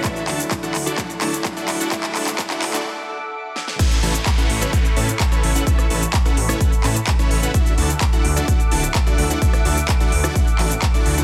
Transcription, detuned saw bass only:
\new Staff \with { instrumentName = "Detuned saw bass" } { \clef bass \time 4/4 \key a \major \tempo 4 = 128 r8 d,8 r8 d,8 r8 d,8 r8 d,8 | r8 d,8 r8 d,8 r2 | r8 a,,8 r8 a,,8 r8 a,8 r8 a,,8 | r8 a,,8 r8 a,,8 r8 a,8 r8 a,,8 |
r8 d,8 r8 d,8 r8 d,,8 r8 d,8 | r8 d,8 r8 d,8 r8 a,,8 r8 d,8 | }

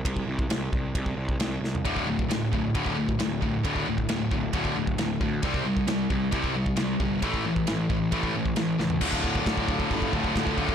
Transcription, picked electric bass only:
\new Staff \with { instrumentName = "Picked electric bass" } { \clef bass \time 4/4 \key a \phrygian \tempo 4 = 134 c,8 c,8 c,8 c,8 c,8 c,8 c,8 c,8 | d,,8 d,,8 d,,8 d,,8 d,,4 d,,8 d,,8 | d,,8 d,,8 d,,8 d,,8 d,,8 d,,8 d,,8 d,8 | c,8 c,8 c,8 c,8 c,4 c,8 g,,8 |
a,,8 a,,8 a,,8 a,,8 a,,8 a,,8 a,,8 cis,8 | \key d \minor d,,8 d,,8 d,,4 g,,8 d,,8 d,,8 d,,8 | }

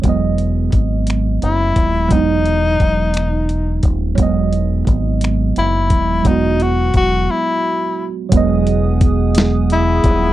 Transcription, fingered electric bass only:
\new Staff \with { instrumentName = "Fingered electric bass" } { \clef bass \time 6/8 \key e \major \tempo 4. = 58 e,,4 gis,,4 fis,,8 dis,,8 | e,,4 e,,4. dis,,8 | e,,4 gis,,4 fis,,8 dis,,8 | e,,4 e,,8 r4. |
e,,2~ e,,8 dis,,8 | }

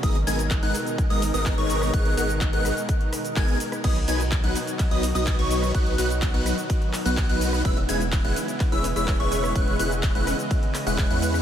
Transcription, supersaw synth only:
\new Staff \with { instrumentName = "Supersaw synth" } { \time 4/4 \key b \major \tempo 4 = 126 <gis b dis' ais' dis''>16 r16 <gis b dis' ais' gis''>16 r8 <gis b dis' ais' fis''>16 r8. <gis b dis' ais' dis''>16 r16 <gis b dis' ais' dis''>8 <gis b dis' ais' cis''>8. | <gis b dis' ais' fis''>8 <gis b dis' ais' fis''>16 r8 <gis b dis' ais' fis''>8 r4 r16 <gis b dis' ais' gis''>8 r8 | <fis b dis' b' dis''>16 r16 <fis b dis' b' gis''>16 r8 <fis b dis' b' fis''>16 r8. <fis b dis' b' dis''>16 r16 <fis b dis' b' dis''>8 <fis b dis' b' cis''>8. | <fis b dis' b' fis''>8 <fis b dis' b' fis''>16 r8 <fis b dis' b' fis''>8 r4 <fis b dis' b' fis''>8 <fis b dis' b' fis''>8. |
<gis cis' e' b' e''>16 r16 <gis cis' e' b' gis''>16 r8 <gis cis' e' b' fis''>16 r8. <gis cis' e' b' e''>16 r16 <gis cis' e' b' e''>8 <gis cis' e' b' cis''>8. | <gis cis' e' b' fis''>8 <gis cis' e' b' fis''>16 r8 <gis cis' e' b' fis''>8 r4 <gis cis' e' b' fis''>8 <gis cis' e' b' fis''>8. | }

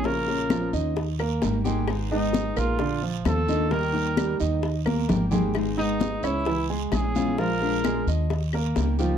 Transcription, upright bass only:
\new Staff \with { instrumentName = "Upright bass" } { \clef bass \time 4/4 \key dis \phrygian \tempo 4 = 131 ais,,4. dis,4. gis,,4~ | gis,,4. ais,,4. dis,4~ | dis,4. dis,4. gis,,4~ | gis,,4. cis,4. ais,,4~ |
ais,,4. dis,4. cis,4 | }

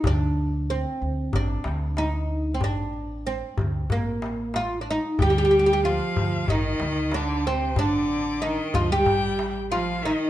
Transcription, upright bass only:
\new Staff \with { instrumentName = "Upright bass" } { \clef bass \time 4/4 \tempo 4 = 93 d,4. d,8 a,,8 d,4. | a,,4. d,8 a,,2 | d,4. d,8 a,,8 d,4. | a,,4. d,8 a,,2 | }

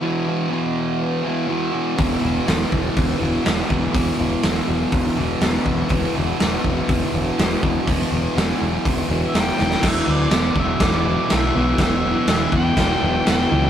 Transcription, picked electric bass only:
\new Staff \with { instrumentName = "Picked electric bass" } { \clef bass \time 4/4 \key e \minor \tempo 4 = 122 r1 | e,,8 e,,8 e,,8 e,,8 e,,8 e,,8 e,,8 e,,8 | e,,8 e,,8 e,,8 e,,8 e,,8 e,,8 e,,8 e,,8 | e,,8 e,,8 e,,8 e,,8 e,,8 e,,8 e,,8 e,,8 |
e,,8 e,,8 e,,8 e,,8 e,,8 e,,8 e,,8 e,,8 | e,,8 d,8 e,,8 e,,8 e,,4 b,,8 b,,8 | e,,4 e,,8 e,8 e,,8 e,,8 e,,8 cis,8 | }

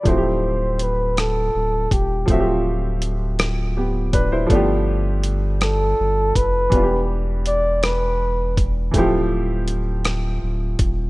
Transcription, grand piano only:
\new Staff \with { instrumentName = "Grand piano" } { \time 6/8 \key d \dorian \tempo 4. = 54 << { r2. | r2 <b g'>8 <d' b'>16 <e' c''>16~ | <e' c''>16 r2 r8. | r2. |
r2. | } \\ { <f a c' e' fis' g'>2. | <f a c' fis' g' e''>2. | <f a b d' g'>2. | <e g b d' f' g'>2. |
<e f a c' e' g'>2. | } >> }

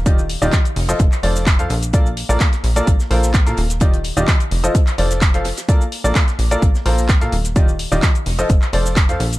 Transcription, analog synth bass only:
\new Staff \with { instrumentName = "Analog synth bass" } { \clef bass \time 4/4 \key bes \major \tempo 4 = 128 ees,,8. ees,,16 r8 f,,16 r16 f,,16 r16 f,,8. f,16 bes,,8~ | bes,,8. bes,,16 r8 bes,,16 r16 bes,,16 r16 bes,,8. bes,16 ees,,8~ | ees,,8. ees,,16 r8 f,,16 r8. f,,4~ f,,16 r16 | r8. bes,,16 r8 bes,,16 r16 bes,,16 r16 bes,,8. bes,16 ees,,8~ |
ees,,8. ees,,16 r8 f,,16 r16 f,,16 r16 f,,8. f,16 bes,,8 | }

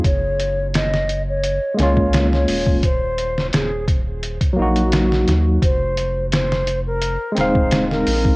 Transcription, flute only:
\new Staff \with { instrumentName = "Flute" } { \time 4/4 \key f \phrygian \tempo 4 = 86 des''4 ees''8. des''8. des''8. des''8. | c''4 aes'8 r4 ges'4~ ges'16 r16 | c''4 c''8. bes'8. c''8. bes'8. | }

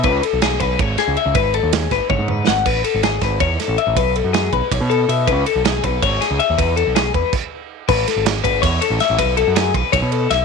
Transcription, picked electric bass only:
\new Staff \with { instrumentName = "Picked electric bass" } { \clef bass \time 7/8 \key a \lydian \tempo 4 = 161 cis,8 r16 b,,8. b,,8 gis,,8 r16 cis,16 r16 cis,16 | gis,,8. dis,8. gis,,16 r16 gis,,16 gis,8. gis,,8 | a,,8 r16 gis,,8. gis,,8 e,8 r16 a,,16 r16 a,,16 | b,,8. fis,8. b,,16 r16 b,,16 b,8. b,8 |
cis,8 r16 b,,8. b,,8 gis,,8 r16 cis,16 r16 dis,16 | e,8. b,,8. e,16 r4. r16 | a,,8 r16 gis,,8. gis,,8 e,8 r16 a,,16 r16 a,,16 | b,,8. fis,8. b,,16 r16 b,,16 b,8. b,,8 | }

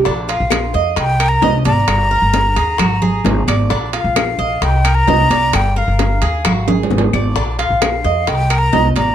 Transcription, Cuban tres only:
\new Staff \with { instrumentName = "Cuban tres" } { \time 4/4 \key bes \major \tempo 4 = 131 d'8 f'4 ees''4 bes'8 ees''8 d''8~ | d''8 bes'4 aes'8 fis'8 aes'4 d''8 | d'8 f'4 ees''4 bes'8 ees''8 d''8~ | d''8 bes'4 aes'8 ges'8 aes'4 d''8 |
d'8 f'4 ees''4 bes'8 ees''8 d''8 | }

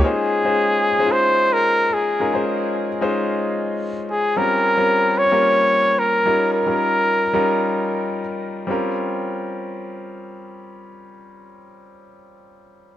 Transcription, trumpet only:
\new Staff \with { instrumentName = "Trumpet" } { \time 4/4 \key bes \dorian \tempo 4 = 111 aes'2 c''8. bes'8. aes'8~ | aes'8 r2. aes'8 | bes'4. des''4. bes'4 | bes'2. r4 |
r1 | r1 | }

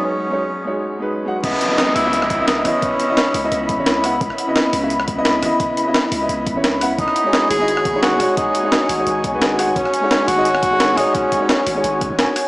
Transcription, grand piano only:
\new Staff \with { instrumentName = "Grand piano" } { \time 4/4 \key cis \minor \tempo 4 = 173 <gis dis' fis' cis''>8. <gis dis' fis' cis''>16 r8. <gis dis' fis' cis''>4 <gis dis' fis' b'>8. <gis dis' fis' fis''>16 r16 | <cis b e' dis''>8. <cis b e' dis''>4 <cis b e' e''>16 r8. <cis b e' dis''>8. <cis b e' dis''>8~ | <cis b e' dis''>8. <cis b e' dis''>16 r8. <cis b e' dis''>4 <cis b e' cis''>8. <cis b e' fis''>16 r16 | r8. <cis b e' dis''>4 <cis b e' e''>16 r8. <cis b e' dis''>8. <cis b e' dis''>8~ |
<cis b e' dis''>8. <cis b e' dis''>16 r8. <cis b e' dis''>4 <cis b e' cis''>8. <cis b e' fis''>16 r16 | r8. <gis dis' fis' cis''>4 <gis dis' fis' dis''>16 r8. <gis dis' fis' cis''>8. <gis dis' fis' cis''>8~ | <gis dis' fis' cis''>8. <gis dis' fis' cis''>16 r8. <gis dis' fis' cis''>4 <gis dis' fis' b'>8. <gis dis' fis' fis''>16 r16 | r8. <gis dis' fis' cis''>4 <gis dis' fis' dis''>16 r8. <gis dis' fis' cis''>8. <gis dis' fis' cis''>8~ |
<gis dis' fis' cis''>8. <gis dis' fis' cis''>16 r8. <gis dis' fis' cis''>4 r4 r16 | }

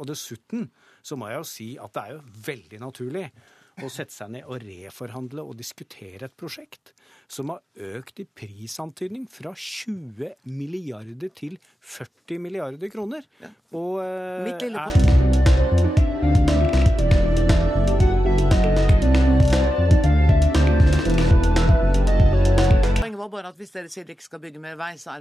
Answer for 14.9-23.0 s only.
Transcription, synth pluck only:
\new Staff \with { instrumentName = "Synth pluck" } { \time 4/4 \key d \mixolydian \tempo 4 = 118 c'16 r16 c'16 r16 c''16 c''16 r16 ees'16 d'16 r16 d'16 d'16 d''16 f'16 r8 | e'16 r16 e'16 r16 e''16 e''16 r16 g'16 fis'16 r16 fis'16 fis'16 fis''16 a'16 r8 | c'16 r16 c'16 r16 c''16 c''16 r16 ees'16 d'16 r16 d'16 d'16 d''16 f'16 r8 | e'16 r16 e'16 r16 e''16 e''16 r16 g'16 fis'16 r16 fis'16 fis'16 fis''16 a'16 r8 | }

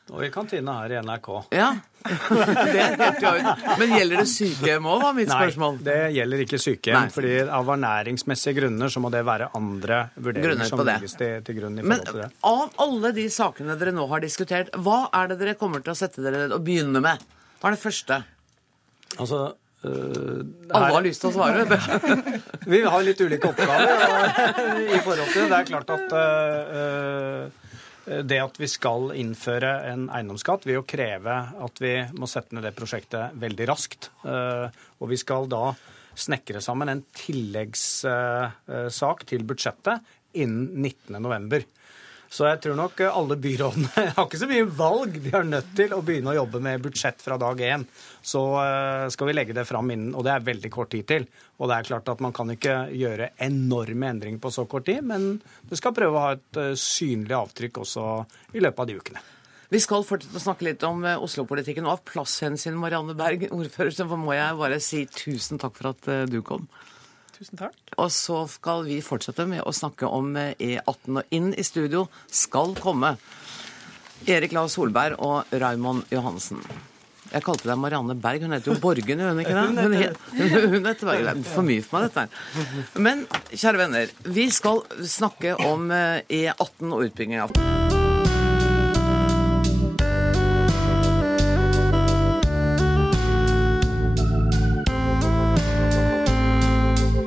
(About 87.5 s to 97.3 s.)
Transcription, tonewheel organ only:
<<
  \new Staff \with { instrumentName = "Tonewheel organ" } { \time 7/8 \key a \dorian \tempo 4 = 86 r2. r8 | r2. r8 | r2 r8 e''8 fis''8 | r2. r8 | }
  \new Staff \with { instrumentName = "Tonewheel organ" } { \time 7/8 \key a \dorian <e g d'>2.~ <e g d'>8 | <g d' b'>2.~ <g d' b'>8 | <d a fis'>2.~ <d a fis'>8 | <a g' c''>2.~ <a g' c''>8 | }
>>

